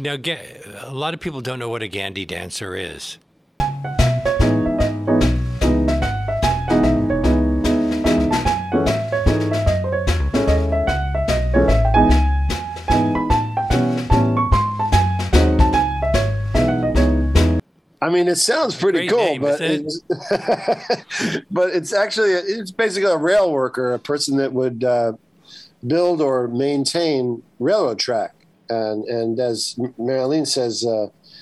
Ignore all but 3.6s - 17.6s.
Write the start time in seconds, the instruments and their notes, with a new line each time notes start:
Already playing: upright bass C#3
3.85 grand piano F#5
3.98 upright bass B2, grand piano E5, kick, snare, hi-hat pedal
4.24 grand piano C#5, muted upright bass stroke, snare
4.39 upright bass A2, grand piano E3 G#3 B3 D#4, kick, snare
4.66 grand piano E5, muted upright bass stroke
4.79 upright bass G#2, grand piano D#5, brush sweep, kick, snare
5.07 grand piano E3 G#3 B3 D#4 C#5
5.21 upright bass B1, kick, snare, hi-hat pedal
5.61 upright bass C#2, grand piano E3 G#3 B3 D#4 D#5, kick, snare, hi-hat pedal
5.88 grand piano E5, snare
6.02 upright bass G#1, grand piano F#5, brush sweep, kick, snare
6.28 grand piano E5
6.42 upright bass E1, grand piano G#5, kick, snare, hi-hat pedal
6.68 grand piano E3 G#3 B3 D#4 F#5, snare
6.83 upright bass B1, grand piano E5, kick, snare
6.96 upright bass G#1
7.09 upright bass E1, grand piano C#5
7.23 upright bass C#2, grand piano E3 G#3 B3 D#4, brush sweep, kick, snare
7.64 upright bass D#2, grand piano G#3 B3 D#4 E4, kick, snare, hi-hat pedal
7.91 snare
8.04 upright bass E2, grand piano E3 G#3 B3 D#4 E5, kick, snare, hi-hat pedal
8.17 upright bass C#2, snare
8.31 upright bass B1, grand piano A5, snare
8.45 upright bass F#2, grand piano G#5, brush sweep, kick, snare
8.72 grand piano E3 G#3 A3 C#4 F#5
8.86 upright bass A2, grand piano E5, kick, snare, hi-hat pedal
9.12 grand piano C#5
9.26 upright bass G#2, grand piano E3 G#3 A3 D#4, kick, snare
9.40 snare
9.51 grand piano E5, snare
9.66 upright bass F#2, grand piano D#5, brush sweep, kick, snare
9.84 grand piano C5
9.92 grand piano C#5
10.07 upright bass E2, kick, snare, hi-hat pedal
10.20 upright bass C#2
10.33 upright bass A1, grand piano G#3 A3 C#4 E4, snare
10.47 upright bass D#2, grand piano D#5, kick, snare
10.72 grand piano E5
10.87 upright bass C#2, grand piano F#5, brush sweep, kick, snare
11.15 grand piano E5
11.28 upright bass B1, grand piano D#5, kick, snare, hi-hat pedal
11.54 grand piano E3 G#3 A3 C#4 C#5
11.68 upright bass A1, grand piano E5, kick, snare
11.85 grand piano G5
11.94 grand piano E3 G#3 B3 D#4 G#5
12.09 upright bass C#2, brush sweep, kick, snare
12.49 upright bass E2, kick, snare, hi-hat pedal
12.76 snare
12.88 upright bass G#2, grand piano E3 G#3 B3 D#4 G#5, kick, snare
13.15 grand piano B5, muted upright bass stroke
13.30 upright bass A2, grand piano A5, brush sweep, kick, snare
13.57 grand piano G5
13.70 upright bass B2, grand piano E3 G3 B3 C#4 F#5, kick, snare, hi-hat pedal
13.97 snare
14.10 upright bass A2, grand piano E3 G3 B3 C#4 A5, kick, snare
14.37 grand piano C#6
14.51 upright bass G#2, grand piano C6, brush sweep, kick, snare
14.79 grand piano A5
14.92 upright bass F#2, grand piano G#5, kick, snare, hi-hat pedal
15.19 snare
15.33 upright bass D#2, grand piano F#3 G#3 C4 D#4 F#5, kick, snare, hi-hat pedal
15.59 grand piano A5, kick, snare
15.72 upright bass C#2, grand piano G#5, brush sweep, kick, snare
16.02 grand piano E5
16.14 upright bass G#1, grand piano C#5, kick, snare, hi-hat pedal
16.54 upright bass B1, grand piano E3 G#3 B3 D#4 E5, kick, snare
16.68 grand piano F#5
16.83 grand piano D#5
16.95 upright bass C#2, grand piano E3 G#3 B3 D#4 C#5, brush sweep, kick, snare
17.34 upright bass E2, grand piano E3 G#3 B3 D#4, kick, snare, hi-hat pedal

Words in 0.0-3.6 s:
Now, a lot of people don't know what a gandy dancer is.